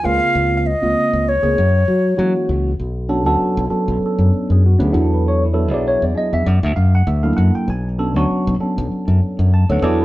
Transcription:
0.03 C#2 C#3 G#3 A#3 C4 F4 F5
0.35 C#2
0.57 F5
0.67 D#5
0.82 C#2 C#3 G#3 A#3 C4 F4
1.13 C#2
1.29 C#5
1.42 C#2 C#3 G#3 A#3 C4 G#4
1.58 F#2
1.88 F#3
2.17 E3 F#3 G#3 A#3 C#4 F#4
2.49 C#2
2.80 B1
3.09 F#3 B3 C#4 D4 A4
3.26 D2 F#3 B3 C#4 D4 A4
3.41 muted fingered electric bass stroke
3.57 B1
3.70 F#3 B3 C#4 D4 A4, muted fingered electric bass stroke
3.88 B1
4.02 A4, muted fingered electric bass stroke
4.19 F#2
4.33 muted fingered electric bass stroke
4.50 F#2 G#4
4.66 F#4
4.79 D2 F#3 B3 C#4 D4 B4
4.84 G#4
4.92 E2 F#3 B3 D4 E4 A4
5.14 B4
5.28 C#5
5.45 E4
5.53 F#3 B3 D4 E4 A4
5.71 B1 F#3 B3 D4 E4 G#4 D5
5.88 C#5
6.02 E2 D5
6.15 F#3 B3 D4 E4 G#4 D#5
6.33 E2 E5
6.46 F#2 D5
6.63 D2 E5
6.76 F#2 F5
6.95 F#5
7.07 D2 E5
7.23 F#3 A#3 D4 E4 A4 F5
7.37 F#2 F#5
7.55 G5, muted fingered electric bass stroke
7.68 B1 G#5
7.99 F#3 B3 C#4 D4 A4
8.16 D2 F#3 B3 C#4 D4 F#4
8.31 muted fingered electric bass stroke
8.47 B1
8.60 F#3 B3 C#4 D4 A4, muted fingered electric bass stroke
8.78 B1
8.92 muted fingered electric bass stroke
9.08 F#2
9.22 muted fingered electric bass stroke
9.39 F#2
9.54 A5
9.69 D2 F#3 B3 C#4 D4 A4 F#5
9.82 E2 F#3 B3 D4 E4 A4 D5
10.01 B4

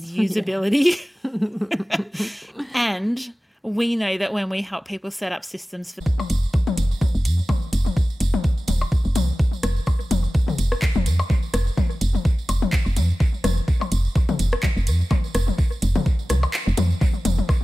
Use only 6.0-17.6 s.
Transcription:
6.06 kick, tambourine
6.20 high tom, tambourine, percussion blips
6.30 F1, closed hi-hat, tambourine
6.43 tambourine
6.53 kick, tambourine
6.67 high tom, tambourine
6.77 F1, closed hi-hat, tambourine
6.91 tambourine
7.01 kick, high tom, tambourine
7.15 F1, tambourine
7.25 F2, closed hi-hat, tambourine
7.39 tambourine
7.49 kick, high tom, tambourine, percussion blips
7.62 tambourine
7.73 F1, closed hi-hat, tambourine
7.86 high tom, tambourine
7.97 kick, tambourine
8.10 tambourine
8.20 F1, closed hi-hat, tambourine
8.34 high tom, tambourine
8.44 kick, tambourine
8.58 tambourine
8.68 D#1, closed hi-hat, high tom, tambourine
8.81 tambourine, percussion blips
8.92 kick, tambourine
9.05 F1, tambourine
9.15 C2, closed hi-hat, high tom, tambourine
9.28 tambourine
9.39 kick, tambourine
9.53 tambourine
9.63 F1, cross-stick, closed hi-hat, high tom, tambourine
9.76 tambourine
9.86 kick, tambourine, percussion blips
10.00 tambourine
10.11 F1, closed hi-hat, high tom, tambourine
10.24 tambourine
10.34 kick, tambourine
10.48 mid tom, high tom, tambourine
10.58 F1, closed hi-hat, tambourine
10.72 cross-stick, tambourine
10.82 kick, clap, tambourine
10.95 F1, high tom, tambourine
11.06 F2, closed hi-hat, tambourine
11.19 tambourine, percussion blips
11.30 kick, high tom, tambourine
11.43 tambourine
11.54 F1, cross-stick, closed hi-hat, tambourine
11.67 tambourine
11.77 kick, high tom, tambourine
11.90 tambourine
12.01 F1, closed hi-hat, tambourine
12.15 high tom, tambourine
12.25 kick, tambourine
12.38 tambourine
12.49 F1, closed hi-hat, tambourine, percussion blips
12.62 high tom, tambourine
12.73 kick, clap, tambourine
12.86 F1, tambourine
12.96 F2, closed hi-hat, high tom, tambourine
13.10 tambourine
13.20 kick, tambourine
13.34 tambourine
13.44 F1, cross-stick, closed hi-hat, high tom, tambourine
13.57 tambourine
13.68 kick, tambourine
13.81 high tom, tambourine, percussion blips
13.91 F1, closed hi-hat, tambourine
14.05 tambourine
14.15 kick, tambourine
14.29 mid tom, high tom, tambourine
14.39 F1, closed hi-hat, tambourine
14.52 cross-stick, tambourine
14.62 kick, clap, high tom, tambourine
14.76 F1, tambourine
14.87 F2, closed hi-hat, tambourine
15.01 tambourine
15.10 kick, high tom, tambourine, percussion blips
15.24 tambourine
15.35 F1, cross-stick, closed hi-hat, tambourine
15.48 high tom, tambourine
15.58 kick, tambourine
15.72 tambourine
15.82 F1, closed hi-hat, tambourine
15.95 mid tom, high tom, tambourine
16.06 kick, tambourine
16.19 tambourine
16.29 C2, cross-stick, closed hi-hat, high tom, tambourine
16.43 tambourine, percussion blips
16.54 clap, tambourine
16.67 F1, tambourine
16.77 F2, closed hi-hat, high tom, tambourine
16.91 tambourine
17.01 kick, high tom, tambourine
17.14 tambourine
17.25 F1, closed hi-hat, high tom, tambourine
17.38 high tom, tambourine
17.49 kick, cross-stick, tambourine, percussion blips

